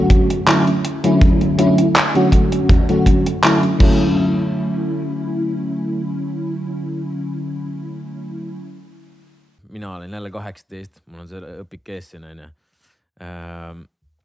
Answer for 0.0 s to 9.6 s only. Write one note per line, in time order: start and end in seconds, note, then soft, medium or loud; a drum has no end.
0.00 0.26 D3 medium
0.00 0.26 F#3 medium
0.00 0.27 A3 medium
0.00 0.27 C#4 medium
0.00 0.27 F#4 medium
0.10 kick medium
0.10 closed hi-hat medium
0.30 closed hi-hat medium
0.47 0.69 D3 medium
0.47 0.69 F#3 medium
0.47 0.69 A3 medium
0.47 0.70 C#4 medium
0.47 0.70 E4 medium
0.47 clap loud
0.47 closed hi-hat medium
0.67 closed hi-hat soft
0.85 closed hi-hat medium
1.04 1.54 D3 medium
1.04 1.54 F#3 medium
1.04 1.54 A3 medium
1.04 1.55 C#4 medium
1.04 1.55 E4 medium
1.04 closed hi-hat soft
1.21 kick loud
1.21 closed hi-hat soft
1.41 closed hi-hat soft
1.58 1.80 D3 medium
1.58 1.80 F#3 medium
1.58 1.81 A3 medium
1.58 1.81 C#4 medium
1.58 1.81 E4 medium
1.58 closed hi-hat medium
1.78 closed hi-hat soft
1.96 clap loud
1.96 closed hi-hat soft
2.14 2.84 D3 medium
2.14 2.84 F#3 medium
2.14 2.84 A3 medium
2.14 2.85 C#4 medium
2.14 2.85 F#4 medium
2.14 closed hi-hat soft
2.32 kick medium
2.32 closed hi-hat medium
2.52 closed hi-hat soft
2.69 kick loud
2.69 closed hi-hat soft
2.89 3.23 D3 medium
2.89 3.23 F#3 medium
2.89 3.23 A3 medium
2.89 3.23 C#4 medium
2.89 3.23 F#4 medium
2.89 closed hi-hat soft
3.06 kick medium
3.06 closed hi-hat medium
3.26 closed hi-hat soft
3.43 3.65 D3 medium
3.43 3.66 F#3 medium
3.43 3.66 A3 medium
3.43 3.66 C#4 medium
3.43 3.66 E4 medium
3.43 clap loud
3.43 closed hi-hat soft
3.63 closed hi-hat soft
3.78 8.59 D3 medium
3.78 8.59 F#3 medium
3.78 8.60 A3 medium
3.78 8.60 C#4 medium
3.78 kick loud
3.78 crash medium
3.83 8.61 E4 medium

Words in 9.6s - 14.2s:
mina olen jälle kaheksateist, mul on see õpik ees siin onju uh,.